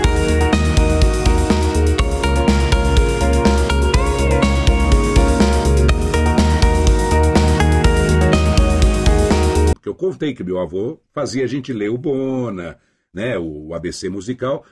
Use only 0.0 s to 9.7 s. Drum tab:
HH |xxxx-xxxxxxx-xxx|xxxx-xxxxxxx-xxx|xxxx-xxxxxxx-xxx|xxxx-xxxxxxx-xxx|
SD |----o-------o---|----o-------o---|----o-------o---|----o-------o---|
BD |o-----o-o-o-----|o-----o-o-------|o-----o-o-o-----|o-----o-o-------|

HH |xxxx-xxxxxxx-xxx|
SD |----o-------o---|
BD |o-----o-o-o-----|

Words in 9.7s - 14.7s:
porque eu contei que meu avô fazia a gente ler o Bona, né, o ABC musical,